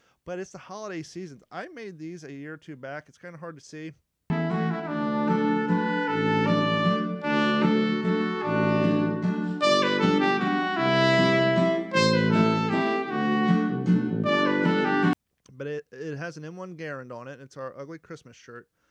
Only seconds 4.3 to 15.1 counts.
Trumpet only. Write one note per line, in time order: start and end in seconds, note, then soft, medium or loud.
4.30 4.52 E4 medium
4.51 4.73 F#4 medium
4.71 4.81 E4 medium
4.82 4.89 E4 medium
4.87 5.30 D4 medium
5.29 5.68 A4 medium
5.69 6.09 B4 medium
6.08 6.48 A4 medium
6.47 7.06 D5 medium
7.23 7.65 D4 medium
7.63 8.02 A4 medium
8.03 8.44 A4 medium
8.43 9.23 D4 medium
9.62 9.85 D5 loud
9.83 9.99 B4 medium
9.99 10.19 A4 medium
10.20 10.38 G4 medium
10.39 10.78 F#4 medium
10.77 11.75 E4 loud
11.94 12.16 C5 loud
12.14 12.30 B4 medium
12.30 12.71 A4 loud
12.70 13.02 G4 medium
13.04 13.12 G4 medium
13.10 13.69 F#4 medium
14.25 14.48 D5 medium
14.46 14.67 B4 medium
14.66 14.87 A4 medium
14.85 15.05 G4 medium
15.04 15.13 F#4 medium